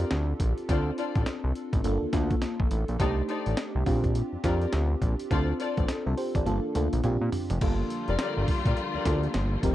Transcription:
Already playing: C4 D4 F4 G4 A4
0.00 closed hi-hat
0.11 D2, snare, closed hi-hat
0.40 A#1, kick, closed hi-hat
0.58 closed hi-hat
0.69 D2 C4 D4 F4 A4 C5 D5, kick, closed hi-hat
0.98 F4 A4 C5 D5, closed hi-hat
1.15 A1, kick, closed hi-hat
1.26 snare, closed hi-hat
1.44 C2
1.55 closed hi-hat
1.73 A1, kick, closed hi-hat
1.84 G1 A#3 D4 F4 A4, closed hi-hat
2.02 D2
2.13 D2 A#3 D4 F4 A4, kick, snare, closed hi-hat
2.31 kick, closed hi-hat
2.42 snare, closed hi-hat
2.60 A#1, kick
2.71 A1, closed hi-hat
2.88 A#1, closed hi-hat
3.00 C2 A3 D4 D#4 G4 A4 C5 D5, kick, closed hi-hat
3.28 D#4 A4 C5 D5, closed hi-hat
3.46 A1, closed hi-hat
3.57 snare, closed hi-hat
3.75 C2
3.86 A#1 C4 D4 F4 G4, kick, open hi-hat
4.04 kick, closed hi-hat
4.15 closed hi-hat
4.33 F2
4.44 F2 C4 D4 F4 G4 A#4 D5, kick, snare, closed hi-hat
4.61 closed hi-hat
4.73 D2, snare, closed hi-hat
5.01 A#1, kick, closed hi-hat
5.19 closed hi-hat
5.31 D2 C4 D4 F4 A4 C5 D5, kick, closed hi-hat
5.59 F4 A4 C5 D5, closed hi-hat
5.77 A1, kick, closed hi-hat
5.88 snare, closed hi-hat
6.06 C2 D4 A4
6.17 G4 C5, open hi-hat
6.35 A1 A4 D5, kick, closed hi-hat
6.46 G1 A#3 D4 F4 A4, closed hi-hat, high tom
6.75 D2 A#3 D4 F4 A4, closed hi-hat, mid tom
6.93 A#1, closed hi-hat, mid tom
7.03 A#1 C4 D4 F4 G4, closed hi-hat, mid tom
7.21 A#2
7.32 floor tom, open hi-hat
7.50 F1, closed hi-hat, floor tom
7.61 G1 D3 F3 G3 A#3 D4 F4 A4, kick, closed hi-hat, crash
7.90 closed hi-hat
8.08 F1 F4 G4 A#4 D5, closed hi-hat
8.19 F4 G4 A#4 D5, snare, closed hi-hat
8.37 G1
8.48 kick, open hi-hat
8.65 A#1 F4 G4 A#4 D5, kick, closed hi-hat
8.77 closed hi-hat
8.94 D2 F4 G4 A#4 D5
9.05 D2 A#3 D4 F4 A4, kick, snare, closed hi-hat
9.23 closed hi-hat
9.34 G1, snare, closed hi-hat
9.63 F1 C3 G3 C4 D#4 G4 A#4, kick, closed hi-hat

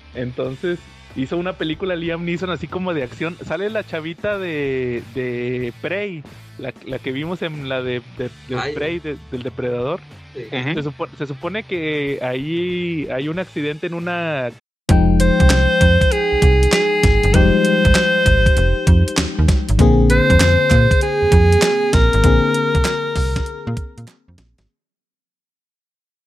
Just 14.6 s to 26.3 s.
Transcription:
14.89 F1 F3 G#3 D#4 G5, kick, closed hi-hat
15.20 C5, closed hi-hat
15.40 C2, kick, closed hi-hat
15.50 C2, snare, clap, closed hi-hat
15.81 F2, kick, closed hi-hat
16.01 kick, closed hi-hat
16.12 G#4, closed hi-hat
16.32 C2
16.42 C2, kick, closed hi-hat
16.63 closed hi-hat
16.72 G#4, snare, clap, closed hi-hat
17.03 G#1, kick, snare, closed hi-hat
17.23 G1, closed hi-hat
17.33 F1 F3 G3 D#4 G4 C5, kick, closed hi-hat
17.41 G#3
17.65 closed hi-hat
17.85 G#1, kick, closed hi-hat
17.95 snare, clap, closed hi-hat
18.26 G#1, kick, closed hi-hat
18.46 kick, closed hi-hat
18.57 F1, closed hi-hat
18.87 F2, kick, closed hi-hat
19.08 closed hi-hat
19.17 D#2, snare, clap, closed hi-hat
19.39 D#2
19.48 kick, snare, closed hi-hat
19.69 G#1, closed hi-hat
19.78 A#1 D3 A#3 C4 G#4, kick, closed hi-hat
20.10 C5, closed hi-hat
20.30 F2, kick, closed hi-hat
20.40 F2, snare, clap, closed hi-hat
20.70 A#2, kick, clap, closed hi-hat
20.91 kick, closed hi-hat
21.01 G#4, closed hi-hat
21.22 F2
21.32 F2, kick, closed hi-hat
21.52 closed hi-hat
21.62 snare, clap, closed hi-hat
21.93 A#1 A#4, kick, snare, closed hi-hat
22.13 G#1, closed hi-hat
22.24 A#1 D3 A#3 C4 G#4, kick, closed hi-hat
22.54 closed hi-hat
22.75 C2, kick, closed hi-hat
22.85 snare, clap, closed hi-hat
23.16 C2, kick, open hi-hat
23.36 kick, snare, closed hi-hat
23.46 closed hi-hat
23.67 A#2
23.77 kick, closed hi-hat
23.98 A#2, closed hi-hat
24.07 snare, clap, closed hi-hat
24.28 F2
24.38 snare, closed hi-hat
24.58 G#1, snare, closed hi-hat

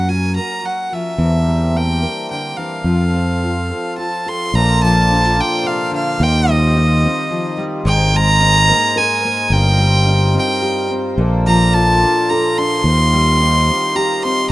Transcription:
Already playing: F#2 F#3 A#3 C#4 F#4 A#4 F#5
0.09 F#4 G#5
0.36 A#4 A#5
0.63 F#3 F#5
0.92 F3 E5
1.18 E2 E3 C4 D4 G4 A#4
1.46 G3
1.74 A#3 G5
2.02 A#4
2.31 D3 G5
2.57 E3 F5
2.84 F2 F3 F4 A4
3.14 C4
3.43 F4
3.70 A4
3.98 F4 A5
4.26 A4 C6
4.53 A#1 A#2 A#3 F4 A4 C5 D5 A#5
4.83 F3 A5
5.11 D4
5.24 F4
5.37 D4 G5
5.63 C3 F5
5.91 D3
5.96 F5
6.20 D#2 D#3 D#4 F4 G4 G5
6.47 G3 D#5
6.76 D#4
7.04 C4
7.30 F3
7.57 G3
7.85 G#1 G#2 G#3 D#4 G#4 A#4 G5
8.13 G#3 A#5
8.41 D#4
8.69 A#3
8.96 A#4 G#5
9.25 A#3
9.50 G1 G2 G3 D#4 F4 C5 G5
9.79 G3
10.06 D#4
10.34 C4
10.39 G5
10.62 G4
10.91 C4
11.18 A#1 A#2 A#3 A4 D5
11.47 F3 A#5
11.74 F4 A5
12.02 D4
12.29 A4 A#5
12.58 D4 C6
12.83 D#2 D#3 D#4 F4 G4 C5
13.13 G3
13.41 D#4
13.69 C4
13.95 G4 A#5
14.23 C4 C6
14.49 A#4

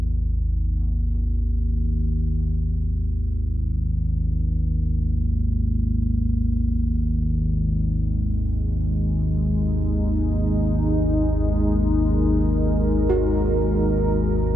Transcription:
Already playing: G#1 D#2 G#2 G#3
6.50 G#3
7.90 D#4
10.29 A#4
13.10 F#4

